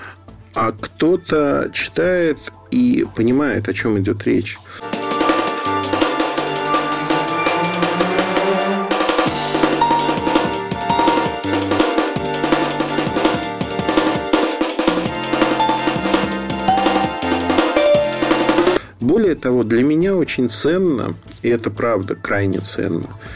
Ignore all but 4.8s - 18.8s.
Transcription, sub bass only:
Already playing: D1
5.66 G2
6.38 G1
7.28 D1
9.27 G1
10.17 D1
11.44 G2
12.16 G1
13.07 D1
14.87 A#1
15.05 F1
15.96 C2
17.22 F2
17.94 F1

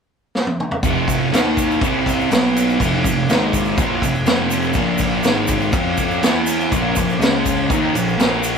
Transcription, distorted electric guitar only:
0.84 F2 C3 F3
1.32 D#3 A#3 D#4
1.82 C3 G3 C4
2.31 B2 F#3 B3
2.80 F2 C3 F3
3.07 F2 C3
3.29 G#2 D#3 G#3
3.80 A#2 F3 A#3
4.04 F2 C3
4.27 F2 C3 F3
4.77 A#2 F3 A#3
5.24 G#2 D#3 G#3
5.73 F3 C4 F4
6.23 E3 B3 E4
6.72 A#2 F3 A#3
6.96 A#2 F3
7.19 C#3 G#3 C#4
7.71 D#3 A#3 D#4
7.95 A#2 F3
8.18 A#2 F3 A#3

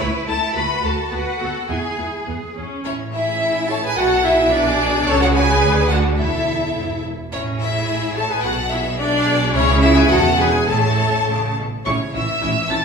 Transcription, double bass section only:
0.28 C#2
0.55 D2
0.83 D2
1.12 D2
1.40 D2
1.69 E2
1.98 E2
2.27 E2
2.56 E2
2.85 A1
3.97 B1
5.08 C#2
5.63 D2
6.19 E1
6.76 E1
7.33 A1
8.44 B1
9.54 C#2
10.11 E1
10.69 A1
11.86 A1
12.15 A1
12.43 A1
12.70 A1

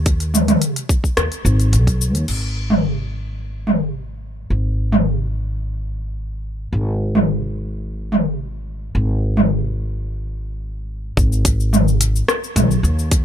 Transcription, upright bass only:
Already playing: D#2
1.17 D#2
1.45 G#1
1.73 B1
2.15 D#2
2.28 G#1
4.50 G#1
6.73 G#1
8.95 G#1
11.17 G#1
12.56 B1
12.83 D#2

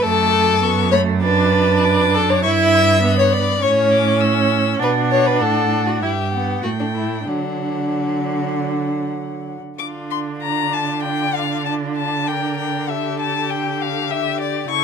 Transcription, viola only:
0.03 A3
0.63 B3
0.92 A3
1.23 D4
2.44 E4
3.03 B3
3.61 C#4
4.80 D4
6.02 E4
6.33 B3
6.64 A3
7.27 F#3
9.80 D4
12.88 G4
14.71 E4

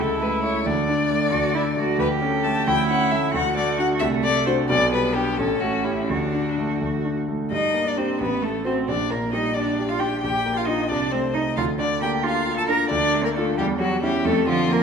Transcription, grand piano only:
0.00 C#2
0.21 A3
0.43 E4 A4
0.66 D2
0.89 D4
1.10 A3
1.32 D2
1.54 D4
1.77 A3
1.98 D2
2.22 C#4
2.45 A3
2.67 D2
2.91 C#4
3.12 A3
3.34 D2
3.57 A3
3.79 D4 F#4
4.02 C2
4.23 A3
4.46 D4 F#4
4.70 B1
4.93 G3
5.16 D4 G4
5.38 A1
5.62 A3
5.85 C#4 G4
6.10 D2
6.33 D4
6.58 A3
6.81 D2
7.05 D4
7.28 A3
7.51 G2
7.74 A#3
7.97 D4 G4
8.20 A1
8.43 A3
8.65 C4 F#4
8.88 A#1
9.10 A#2
9.33 G3
9.56 D4
9.79 G4
10.00 D4
10.24 A#1
10.46 A#3
10.67 D4 F4
10.91 C2
11.13 A3
11.34 D#4
11.57 D2
11.80 D3
12.02 A#3
12.24 D4
12.46 F4
12.68 D4
12.91 D2
13.14 A3
13.37 D4 F4
13.59 E2
13.81 G3
14.03 C#4 E4
14.25 F2
14.47 D3
14.71 F3

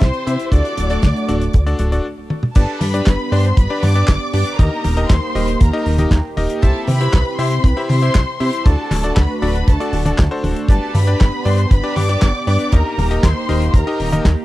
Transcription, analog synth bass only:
0.02 C2
0.27 C3
0.52 D2
0.78 D1
1.03 D2
1.29 D1
1.54 D2
1.79 D1
2.56 G1
2.81 G2
3.07 G1
3.32 G2
3.57 G1
3.83 G2
4.08 G1
4.34 G2
4.59 D#2
4.85 D#1
5.10 D#2
5.35 D#1
5.61 D#2
5.86 D#1
6.11 D#2
6.37 D#1
6.63 C2
6.88 C3
7.13 C2
7.39 C3
7.64 C2
7.89 C3
8.15 C2
8.40 C3
8.66 D2
8.91 D1
9.17 D2
9.42 D1
9.68 D2
9.93 D1
10.19 D2
10.44 D1
10.69 G1
10.95 G2
11.21 G1
11.45 G2
11.71 G1
11.96 G2
12.22 G1
12.47 G2
12.73 D#2
12.98 D#1
13.23 D#2
13.49 D#1
13.74 D#2
14.00 D#1
14.25 D#2

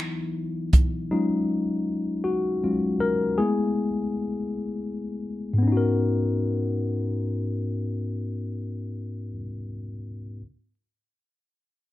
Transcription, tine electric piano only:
Already playing: E3 F#3 B3 D#4 E4
1.11 F#3 G#3 C#4 D#4 F4
2.24 F#4
2.63 F#3 G#3 C#4 F4
3.00 A#4
3.38 G#3 A3 B3 E4 G#4
5.54 G#2
5.58 B3
5.63 C#4
5.68 D#4
5.72 F#4
5.77 A#4

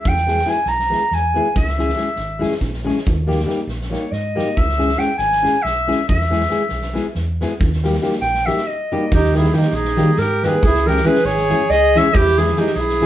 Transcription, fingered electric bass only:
0.06 E2
0.66 B1
1.11 E2
1.56 C#2
2.18 G#1
2.63 A#1
3.07 D#2
3.67 A#1
4.12 G#2
4.57 C#2
5.19 G#1
5.64 B1
6.09 E2
6.71 B1
7.15 E2
7.60 D#2
8.22 A#1
9.12 D#2
9.73 A#1
10.18 G#2
10.63 C#2
11.25 G#1
11.69 C#2
12.14 E2
12.76 B1

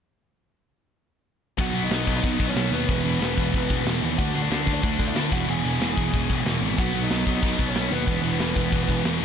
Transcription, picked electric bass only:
1.58 B1
1.74 B1
1.90 B1
2.08 B1
2.23 B1
2.40 B1
2.55 B1
2.70 D#2
2.89 E1
3.04 E1
3.21 E1
3.37 E1
3.54 E1
3.70 E1
3.86 E1
4.02 D#2
4.19 D2
4.34 D2
4.50 D2
4.66 D2
4.83 D2
4.99 D2
5.15 D2
5.32 E1
5.48 E1
5.64 E1
5.80 E1
5.97 E1
6.13 E1
6.29 E1
6.45 E1
6.61 G#1
6.78 B1
6.95 B1
7.11 B1
7.26 B1
7.43 B1
7.59 B1
7.75 B1
7.91 D#2
8.07 E1
8.22 E1
8.40 E1
8.56 E1
8.72 E1
8.88 E1
9.04 E1
9.21 G#1

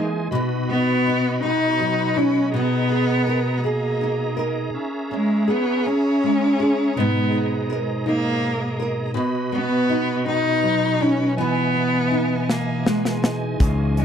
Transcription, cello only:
0.69 B3
1.43 D#4
2.17 C#4
2.54 B3
3.57 B3
3.65 A#3
5.12 G#3
5.49 B3
5.86 C#4
6.97 B3
8.06 A#3
9.52 B3
10.27 D#4
11.01 C#4
11.39 B3
12.51 A#3
13.98 G#3

